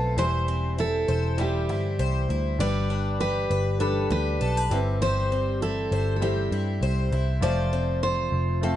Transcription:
Already playing: B1 F3 A3 C4 F4 A4 B4
0.17 E1 E3 G3 E4 C5
0.48 C4
0.78 E4 A4
1.08 E1 C5
1.37 G3 E4 G4 C5
1.69 G1 E4
1.99 C2 C5
2.29 D2 E4
2.59 G1 G3 D4 B4 D5
2.90 D4
3.20 G4 B4
3.50 G1 B4
3.79 G3 D4 A4 B4
4.10 D2 G4 B4
4.41 B1 A4
4.57 B4
4.70 G1 G3 C4 E4
5.01 G1 G3 C5
5.32 C4
5.62 E4 A4
5.92 G1 C5
6.16 A4
6.20 G3 C4 E4 G4 C5
6.51 G2 E4
6.82 C2 C5
7.12 C2 E4
7.40 F1 F3 A3 F4 C5 D5
7.73 C4
8.03 F4 C5
8.32 F1
8.61 A3 C4 F4 A4

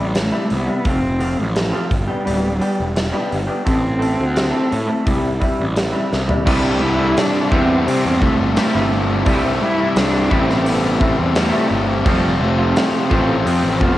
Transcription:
Already playing: G3
0.00 A1
0.14 muted clean electric guitar stroke, snare, open hi-hat
0.21 A3
0.32 G2 C3 G3 E4
0.50 C2, open hi-hat
0.56 B3
0.67 G2 C3 G3 E4
0.84 F1 F3 A3 C4 F4, kick, open hi-hat
0.89 C4
1.03 muted clean electric guitar stroke
1.19 F3 A3 C4 F4, open hi-hat
1.40 A1 F3
1.56 snare, open hi-hat
1.72 F3 A3 C4 F4
1.85 F3
1.91 G1 G3, kick, open hi-hat
2.08 G3 B3 D4 G4
2.25 D1 G3 B3 D4 G4, open hi-hat
2.60 G3 B3 D4 G4, open hi-hat
2.80 E1
2.96 muted clean electric guitar stroke, snare, open hi-hat
3.12 G3 B3 D4 G4
3.32 G1, open hi-hat
3.47 G3 B3 D4 G4
3.64 A1 A3 C4 E4 A4, kick, open hi-hat
3.82 muted clean electric guitar stroke
3.98 A3 C4 E4 A4, open hi-hat
4.20 D2
4.36 snare, open hi-hat
4.51 A3 C4 E4 A4
4.72 A2 A3, open hi-hat
4.87 A3 C4 E4 A4
5.05 C2 G2 C3 G3 E4, kick, open hi-hat
5.10 G3
5.39 G2 C3 G3 E4, kick, open hi-hat
5.60 A1
5.75 muted clean electric guitar stroke, snare, open hi-hat
5.92 G2 C3 G3 E4
6.13 C2, snare
6.28 G2 C3 G3 E4, floor tom
6.45 C2 G2 C3 G3 A3 E4, kick, crash
6.80 C2 E4
6.98 C3 G3 A3 E4
7.17 D4, snare, open hi-hat
7.50 E2 C3 G3 A3 C4 E4, kick
7.55 C2 G2
7.86 C3 C4, muted clean electric guitar stroke, open hi-hat
8.05 E2
8.21 C2 C3 G3 A3 E4, kick
8.39 G1, muted clean electric guitar stroke
8.56 C2 G2 C3 G3 A3, snare, open hi-hat
8.60 E4
8.74 G1 C3 G3 A3 E4
8.92 muted clean electric guitar stroke
9.25 C2 G2 C3 G3 A3 E4, kick, open hi-hat
9.63 E4
9.78 C3 G3 A3 E4
9.96 C2 D4, snare, open hi-hat
10.30 A1 C2 G2 C3 G3 A3 C4 E4, kick
10.50 snare
10.65 B3, muted clean electric guitar stroke, open hi-hat
11.00 C3 G3 A3 C4 E4, kick
11.18 E2, muted clean electric guitar stroke
11.35 C2 G2 C3 G3 A3 E4, snare, open hi-hat
11.53 C3 G3 A3 E4
11.70 G1, muted clean electric guitar stroke
12.05 F1 F2 C3 F3 G3 A3 C4 F4, kick, crash
12.41 F1 A3
12.58 F3 A3 C4 F4
12.76 snare, open hi-hat
13.10 A1 F2 C3 F3 A3 C4 F4, kick
13.46 F2 C4, muted clean electric guitar stroke, open hi-hat
13.63 A1
13.80 F1 F3 A3 B3 C4 F4, kick

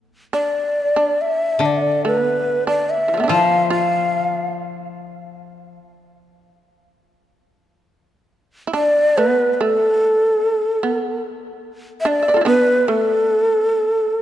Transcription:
0.33 D4 D5
0.96 D4
1.21 E5
1.59 D3 D4
1.65 D5
2.05 A3 B4
2.23 B3
2.67 D4 D5
2.90 E5
3.08 E3
3.14 F3 A3
3.20 B3 D4
3.28 F3 E4 F4
3.32 F5
3.70 F4 F5
8.67 E4
8.73 D4 D5
9.18 B3 B4
9.54 B4
9.61 A3 A4
10.41 F3
10.83 B3
12.01 E5
12.05 D4 D5
12.22 E5
12.28 B4 D5
12.34 F4 A4
12.41 D4 E4
12.46 B3 B4
12.88 A3 A4

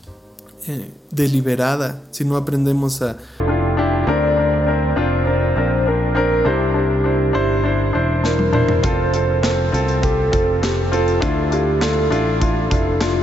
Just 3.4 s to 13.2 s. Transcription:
Already playing: F1 D3 D4 E4 F4 G4 A4
3.48 D4 E4 F4
3.77 D4 E4 G4
4.07 D2 D3 C4 D4 A#4 D5
4.37 C4 D4 A#4
4.66 C4 D4 A#4 C5
4.96 F1 C4 D4 F4
5.26 C4 D4 A#4 C5
5.56 A#1 C4 D4 A#4
5.86 C4 D4 A#4
6.15 C4 D4 A#4
6.45 C2 C3 D4 E4 G4 C5
6.74 D4 E4 G4 C5
7.04 D4 E4 C5
7.33 G1 D4 E4 C5
7.64 D4 E4 C5
7.93 E1 D4 E4 C5
8.23 D4 E4 A#4 C5, snare
8.39 high tom
8.53 D4 E4 C5, mid tom
8.68 floor tom
8.83 F1 C4 F4 A4 C5, kick, closed hi-hat
9.12 C4 F4 A4, closed hi-hat
9.43 C4 F4 A4 C5, snare, clap, closed hi-hat
9.72 C2 C4 F4 A4, closed hi-hat
9.88 closed hi-hat
10.02 C4 F4 G4 A4, kick, closed hi-hat
10.31 F1 C4 F4 A4, kick, closed hi-hat
10.62 C4 F4 G4 A4, snare, clap, closed hi-hat
10.86 G4
10.92 C4 F4 A4, closed hi-hat
11.08 closed hi-hat
11.20 D2 D3 D4 E4 F4, kick, closed hi-hat
11.51 D4 E4 F4 G4, closed hi-hat
11.80 D4 E4 F4 A4, snare, clap, closed hi-hat
12.10 A1 D4 E4 F4, closed hi-hat
12.40 D4 E4 F4 A4, kick, closed hi-hat
12.70 F1 D4 E4 F4, kick, closed hi-hat
13.00 D4 E4 F4, snare, clap, closed hi-hat

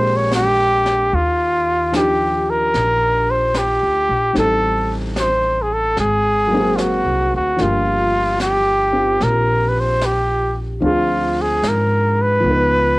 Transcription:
Already playing: A#1 G#3 A#3 C4 D4 G4 C5
0.16 C#5
0.32 G4, snare, hi-hat pedal
0.86 snare
1.12 D#2 F4, brush sweep
1.92 F3 D4 D#4 G4, snare, hi-hat pedal
1.96 G4
2.50 A#4
2.74 A#1, brush sweep, snare
3.31 C5
3.54 G4, snare, hi-hat pedal
3.83 D2
4.09 A#1
4.33 A1 G3 C4 D#4, brush sweep, snare
4.38 A4
5.16 C5, snare, hi-hat pedal
5.62 G#4
5.73 A4
5.97 G#1 G#4, brush sweep, snare
6.47 F#3 A#3
6.54 C4
6.59 G#4
6.76 F4 F#4, snare, hi-hat pedal
7.05 C2
7.34 D2 F#4
7.56 F3 A#3 D4, brush sweep, snare
7.61 G1 F4 G4
8.40 G4, snare, hi-hat pedal
8.93 C4 F4 G4
9.21 A#1 A#4, brush sweep, snare
9.69 B4
9.80 C5
10.01 snare, hi-hat pedal
10.06 G4
10.80 D2 F3 C4 D4 F4, brush sweep
10.86 G#4
11.41 G#4
11.63 G#2, snare, hi-hat pedal
11.68 A#4
12.22 B4
12.40 C#2 F3 B3
12.44 D#4, brush sweep
12.50 B4

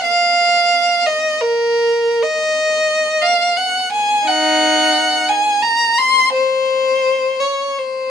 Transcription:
0.03 F5
1.06 D#5
1.41 A#4
2.23 D#5
3.22 F5
3.57 F#5
3.92 G#5
4.26 D#4 F#5
5.29 G#5
5.62 A#5
5.98 C6
6.33 C5
7.40 C#5
7.79 C5

